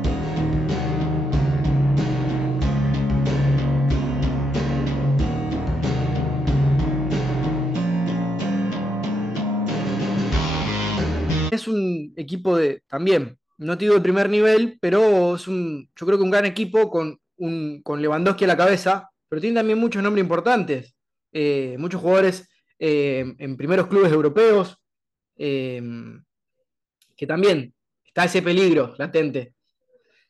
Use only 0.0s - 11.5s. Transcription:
0.04 fingered electric bass D#1, distorted electric guitar D#2 A#2, steel-string acoustic guitar D#3 A#3 D#4 F#4, kick, closed hi-hat
0.22 snare
0.36 fingered electric bass D#1, distorted electric guitar D#2 A#2, steel-string acoustic guitar A#3 D#4 F#4
0.53 fingered electric bass D#2, kick
0.69 distorted electric guitar D#2 C3, steel-string acoustic guitar D#3 A#3 D#4 F#4, snare, closed hi-hat
1.00 distorted electric guitar D#2 C3
1.32 distorted electric guitar D#2 C#3, fingered electric bass D#2, steel-string acoustic guitar D#3 A#3 D#4 F#4, kick, closed hi-hat
1.64 fingered electric bass A#1, distorted electric guitar D#2 C#3, steel-string acoustic guitar A#3 D#4 F#4, kick
1.97 distorted electric guitar D#2 C3, steel-string acoustic guitar D#3 A#3 D#4 F#4, snare, closed hi-hat
2.29 distorted electric guitar D#2 C3, steel-string acoustic guitar A#3 D#4 F#4
2.61 fingered electric bass C#2, steel-string acoustic guitar C#3 F3 G#3 C#4 F4, distorted electric guitar C#3 G#3, kick, closed hi-hat
2.93 distorted electric guitar C#3 G#3, steel-string acoustic guitar G#3 C#4 F4
3.10 fingered electric bass C#2, kick
3.25 steel-string acoustic guitar C#3 F3 G#3 C#4 F4, distorted electric guitar C#3 A#3, snare, closed hi-hat
3.58 distorted electric guitar C#3 A#3
3.89 fingered electric bass C#2, distorted electric guitar C#3 B3, steel-string acoustic guitar F3 G#3 C#4 F4, kick, closed hi-hat
4.22 fingered electric bass C#2, distorted electric guitar C#3 B3, steel-string acoustic guitar G#3 C#4 F4, kick
4.54 steel-string acoustic guitar C#3 F3 G#3 C#4 F4, distorted electric guitar C#3 A#3, snare, closed hi-hat
4.87 distorted electric guitar C#3 A#3, steel-string acoustic guitar G#3 C#4 F4
5.19 fingered electric bass D#1, distorted electric guitar D#2 A#2, steel-string acoustic guitar D#3 A#3 D#4 F#4, kick, closed hi-hat
5.50 fingered electric bass D#1, distorted electric guitar D#2 A#2, steel-string acoustic guitar A#3 D#4 F#4
5.67 fingered electric bass D#2, kick
5.83 distorted electric guitar D#2 C3, steel-string acoustic guitar D#3 A#3 D#4 F#4, snare, closed hi-hat
6.15 distorted electric guitar D#2 C3
6.47 fingered electric bass D#2, distorted electric guitar D#2 C#3, steel-string acoustic guitar D#3 A#3 D#4 F#4, kick, closed hi-hat
6.79 fingered electric bass A#1, distorted electric guitar D#2 C#3, steel-string acoustic guitar A#3 D#4 F#4, kick
7.10 distorted electric guitar D#2 C3, steel-string acoustic guitar D#3 A#3 D#4 F#4, snare, closed hi-hat
7.43 distorted electric guitar D#2 C3, steel-string acoustic guitar A#3 D#4 F#4
7.74 steel-string acoustic guitar A#2 F3 A#3 C#4 F4, distorted electric guitar A#2 F3
8.06 distorted electric guitar A#2 F3, steel-string acoustic guitar A#3 C#4 F4
8.39 steel-string acoustic guitar A#2 F3 A#3 C#4 F4, distorted electric guitar A#2 G3
8.72 distorted electric guitar A#2 G3
9.03 distorted electric guitar A#2 G#3, steel-string acoustic guitar F3 A#3 C#4 F4
9.34 distorted electric guitar A#2 G#3, steel-string acoustic guitar A#3 C#4 F4
9.66 steel-string acoustic guitar A#2 F3 A#3 C#4 F4, distorted electric guitar A#2 G3, snare
9.85 snare
9.98 distorted electric guitar A#2 G3, steel-string acoustic guitar A#3 C#4 F4, snare
10.17 snare
10.32 fingered electric bass D#1, distorted electric guitar D#2, kick, crash
10.65 fingered electric bass G#1, distorted electric guitar G#2
10.82 snare
10.97 fingered electric bass D#1, distorted electric guitar D#2, snare, closed hi-hat
11.29 fingered electric bass D#2, distorted electric guitar D#3
11.46 snare

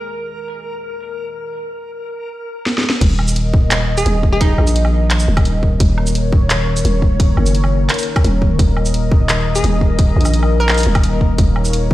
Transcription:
Already playing: analog synth pad D#3 A#3 G#4 D#5, synth texture A#4
2.66 snare
2.78 snare
2.81 snare
2.84 snare
2.90 snare
3.01 808-style bass D#1, analog synth pad D#3 A#3 A#4 D#5, kick, closed hi-hat, crash
3.19 low woodblock
3.28 shaker
3.36 closed hi-hat
3.54 kick
3.71 clap, closed hi-hat, shaker
3.98 synth pluck G#4, closed hi-hat, shaker
4.06 808-style bass D#1, closed hi-hat
4.23 kick
4.33 synth pluck G#4
4.41 synth pluck D#4, kick, closed hi-hat
4.58 808-style bass A#1, low woodblock
4.67 closed hi-hat, shaker
4.76 closed hi-hat
4.85 low woodblock
5.11 clap, closed hi-hat
5.20 shaker
5.28 808-style bass D#1
5.37 kick, closed hi-hat, low woodblock
5.45 closed hi-hat
5.63 kick
5.80 808-style bass D#1, analog synth pad C#5, kick, closed hi-hat
5.98 low woodblock
6.07 shaker
6.15 closed hi-hat
6.33 kick
6.50 clap, closed hi-hat, shaker
6.77 closed hi-hat, shaker
6.85 808-style bass D#1, closed hi-hat
7.02 kick
7.20 kick, closed hi-hat
7.37 808-style bass F#1, low woodblock
7.46 closed hi-hat, shaker
7.55 closed hi-hat
7.64 low woodblock
7.89 clap, closed hi-hat
7.94 closed hi-hat
7.99 closed hi-hat, shaker
8.03 closed hi-hat
8.16 kick, closed hi-hat, low woodblock
8.24 808-style bass D#1, closed hi-hat
8.42 kick
8.59 808-style bass D#1, analog synth pad D#5, kick, closed hi-hat
8.77 low woodblock
8.86 shaker
8.94 closed hi-hat
9.12 kick
9.29 clap, closed hi-hat, shaker
9.56 synth pluck G#4, closed hi-hat, shaker
9.64 808-style bass D#1, closed hi-hat
9.81 kick
9.99 kick, closed hi-hat
10.16 808-style bass A#1
10.21 closed hi-hat
10.25 low woodblock, shaker
10.34 closed hi-hat
10.43 low woodblock
10.60 synth pluck A#4
10.69 clap, closed hi-hat
10.72 closed hi-hat
10.74 closed hi-hat
10.78 closed hi-hat, shaker
10.80 closed hi-hat
10.83 808-style bass D#1, closed hi-hat
10.95 kick, closed hi-hat, low woodblock
11.03 closed hi-hat
11.21 kick
11.38 808-style bass D#1, analog synth pad C#5, kick, closed hi-hat
11.56 low woodblock
11.65 shaker
11.73 closed hi-hat

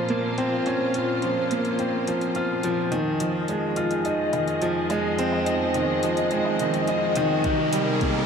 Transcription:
Already playing: cello section A#2, grand piano F3 A#3 C4 F4 A#4, string section A#3 F4 C5
0.09 grand piano A#3, closed hi-hat
0.38 grand piano C4, closed hi-hat
0.66 grand piano C#4, closed hi-hat
0.94 grand piano F4, closed hi-hat
1.22 grand piano F3, closed hi-hat
1.51 grand piano A#3, closed hi-hat
1.65 closed hi-hat
1.79 grand piano C4, closed hi-hat
2.07 grand piano F3, closed hi-hat
2.21 closed hi-hat
2.35 grand piano F4, closed hi-hat
2.63 grand piano F3, closed hi-hat
2.92 string section F2 F3 G#4 D#5, grand piano D#3, closed hi-hat, riser
3.20 grand piano F3, closed hi-hat
3.48 grand piano G#3, closed hi-hat
3.76 grand piano F4, closed hi-hat
3.91 closed hi-hat
4.05 grand piano D#4, closed hi-hat
4.33 grand piano D#3, closed hi-hat, low woodblock
4.48 closed hi-hat
4.62 grand piano F3, closed hi-hat
4.90 grand piano G#3, closed hi-hat, low woodblock
5.19 grand piano C4, closed hi-hat
5.32 low woodblock
5.46 grand piano D#4, closed hi-hat
5.74 grand piano D#3, closed hi-hat
6.03 grand piano F3, closed hi-hat
6.17 closed hi-hat
6.31 grand piano G#3, closed hi-hat
6.45 low woodblock
6.59 grand piano D#3, closed hi-hat
6.74 closed hi-hat
6.88 grand piano D#4, closed hi-hat
7.16 grand piano D#3, closed hi-hat
7.44 string section C3 G3 A#4, grand piano D#3, kick, closed hi-hat
7.73 grand piano G3, closed hi-hat
8.01 grand piano A#3, kick, closed hi-hat

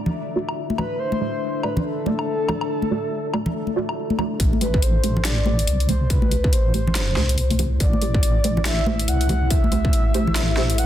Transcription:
Already playing: ambient pad D4 A4 E5
0.06 low conga
0.36 synth stab A3 F#4 D5
0.49 low woodblock
0.70 high conga
0.78 synth stab A3 F#4 D5, soft synth lead B4, low conga, low woodblock
0.99 ambient pad A4, soft synth lead C5
1.12 high conga
1.21 synth stab A3 F#4 D5
1.63 synth stab A3 F#4 D5, soft synth lead B4, low woodblock
1.77 low conga
1.85 soft synth lead A4
2.06 synth stab A3 F#4 D5, high conga
2.19 low woodblock
2.49 synth stab A3 F#4 D5, low conga, low woodblock
2.61 low woodblock
2.82 high conga
2.91 synth stab A3 F#4 D5
3.34 synth stab A3 F#4 D5, low woodblock
3.46 low conga
3.67 high conga
3.76 synth stab A3 F#4 D5
3.89 low woodblock
4.10 high conga
4.19 synth stab A3 F#4 D5, low conga, low woodblock
4.40 wobble bass A1, ambient pad A3 E4 A4, kick, closed hi-hat
4.53 high conga
4.61 synth stab A3 G4 C5, soft synth lead B4, closed hi-hat
4.74 kick
4.82 soft synth lead C5, closed hi-hat
5.04 synth stab A3 G4 C5, closed hi-hat
5.17 low conga
5.25 soft synth lead D5, snare, closed hi-hat
5.46 synth stab A3 G4 C5, high conga
5.59 closed hi-hat
5.67 wobble bass C2, closed hi-hat
5.80 closed hi-hat
5.89 synth stab A3 G4 C5, soft synth lead C5, closed hi-hat, low conga
6.10 soft synth lead B4, kick, closed hi-hat
6.22 high conga
6.31 synth stab A3 G4 C5, closed hi-hat
6.44 kick
6.53 wobble bass A1, soft synth lead C5, closed hi-hat
6.74 synth stab A3 G4 C5, closed hi-hat
6.87 low conga
6.95 snare, closed hi-hat
7.17 wobble bass C2, synth stab A3 G4 C5, snare
7.29 closed hi-hat
7.38 closed hi-hat
7.50 closed hi-hat, high conga
7.59 synth stab A3 G4 C5, closed hi-hat, low conga
7.80 wobble bass A1, ambient pad A4, soft synth lead D5, kick, closed hi-hat
7.93 high conga
8.02 synth stab A3 G4 C5, closed hi-hat
8.14 kick
8.23 closed hi-hat
8.44 synth stab A3 G4 C5, closed hi-hat
8.57 low conga
8.65 soft synth lead E5, snare, closed hi-hat
8.87 synth stab A3 G4 C5, high conga
8.99 closed hi-hat
9.08 wobble bass C2, soft synth lead F#5, closed hi-hat
9.21 closed hi-hat
9.29 synth stab A3 G4 C5, closed hi-hat, low conga
9.50 soft synth lead E5, kick, closed hi-hat
9.64 high conga
9.72 synth stab A3 G4 C5, closed hi-hat
9.85 kick
9.93 wobble bass A1, closed hi-hat
10.14 synth stab A3 G4 C5, closed hi-hat
10.27 low conga
10.36 snare, closed hi-hat
10.57 synth stab A3 G4 C5, snare
10.70 closed hi-hat
10.78 soft synth lead F#5, closed hi-hat

